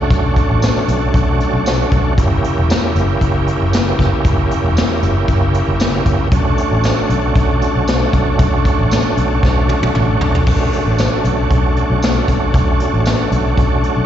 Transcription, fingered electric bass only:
0.11 B1
0.50 A1
0.88 B1
1.14 B1
1.53 B1
1.92 B1
2.05 muted fingered electric bass stroke
2.18 F#1
2.57 E1
2.95 F#1
3.21 F#1
3.60 F#1
3.99 F#1
4.13 muted fingered electric bass stroke
4.25 F#1
4.64 E1
5.03 F#1
5.28 F#1
5.68 F#1
6.06 F#1
6.20 muted fingered electric bass stroke
6.32 B1
6.71 A1
7.10 B1
7.36 B1
7.76 B1
8.13 B1
8.27 muted fingered electric bass stroke
8.39 B1
8.79 A1
9.17 B1
9.43 B1
9.83 B1
9.95 A1
10.21 B1
10.47 B1
10.86 A1
11.24 B1
11.50 B1
11.90 B1
12.28 B1
12.42 muted fingered electric bass stroke
12.54 B1
12.94 A1
13.31 B1
13.57 B1
13.97 B1

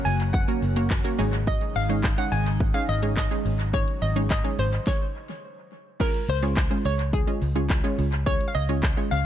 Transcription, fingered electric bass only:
0.06 F#1
0.62 F#1
1.19 G#1
1.76 G#1
2.32 G#1
2.89 G#1
3.45 G#1
4.02 G#1
4.59 G#1
6.29 C#2
6.85 C#2
7.42 C#2
7.99 C#2
8.55 C#2
9.12 C#2

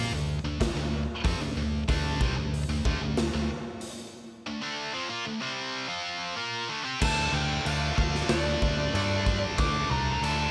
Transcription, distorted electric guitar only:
Already playing: A#3 F4
0.13 D3 A3
0.45 D3 A3
0.60 D3 A3
0.77 D3 A3
1.24 F3 C4
1.41 D3 A3
1.57 D3 A3
1.89 D3 A3 D4
2.21 C3 G3
2.37 D3 A3
2.70 D3 A3
2.86 D3 A3
3.02 D3 A3
3.34 D3 A3
4.47 D3 A3
4.62 D3 A3 D4
4.93 F3 C4
5.09 A#3 F4
5.25 D3 A3
5.41 C3 G3 C4
5.88 F3 C4 F4
6.36 A#3 F4 A#4
6.68 D3 A3
6.84 C4 G4
7.00 D3 A3 D4
7.32 D3 A3 D4
7.65 D3 A3 D4
7.96 D3 A3 D4
8.29 D3 A3 D4
8.62 D3 A3 D4
8.94 D3 A3 D4
9.25 D3 A3 D4
9.58 D3 A3 D4
9.90 D3 A3 D4
10.23 D3 A3 D4

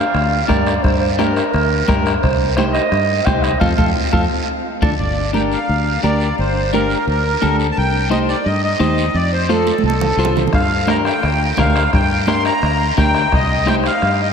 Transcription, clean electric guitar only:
0.48 D4 G4 A#4
1.19 D4 G4 A#4
1.88 D4 G4 A#4
2.58 D#4 G4 C5
3.27 D#4 G4 C5
3.61 C4 F4 A4
3.77 C4 F4 A4
4.13 C4 F4 A4
4.82 D4 F4 A4
5.33 D4 G4 A#4
6.03 D4 G4 A#4
6.73 D4 G4 A#4
7.42 D4 G4 A4
8.10 D#4 G4 C5
8.80 D#4 G4 C5
9.49 F4 A4 C5
10.19 F4 A4 C5
10.87 D4 G4 A#4
11.58 D4 G4 A#4
12.28 D4 G4 A#4
12.97 D4 G4 A#4
13.66 D#4 G4 C5

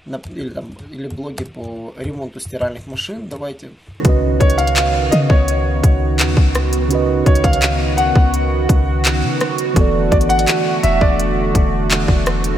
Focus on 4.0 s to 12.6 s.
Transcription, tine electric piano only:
4.02 C#3 C#4 F#4
4.07 B4 D#5
6.88 C#3 C#4 F#4
6.93 B4 D#5
9.74 E3 B3 F#4
9.79 A4 D5

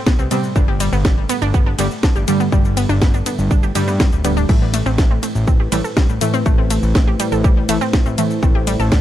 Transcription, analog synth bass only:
0.19 C2
0.56 G1
0.93 G1
1.42 G1
1.79 G1
2.16 G1
2.52 G1
2.89 G1
3.39 G1
3.75 G2
4.12 D1
4.49 A1
4.86 A1
5.35 A1
5.72 A1
6.09 A1
6.46 A1
6.83 A1
7.32 A1
7.69 A1
8.06 A1
8.43 A1
8.80 A1

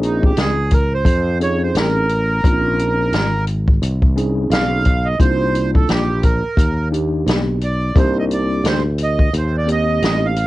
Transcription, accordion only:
0.04 D#4
0.24 G4
0.40 G#4
0.73 A#4
0.94 C5
1.43 C#5
1.63 C5
1.78 A#4
4.52 F5
5.05 D#5
5.20 C5
5.75 A4
5.89 G4
6.23 A#4
7.64 D5
7.98 C5
8.19 D#5
8.34 D5
8.68 C5
9.03 D#5
9.38 C5
9.58 D5
9.72 D#5
10.26 F5

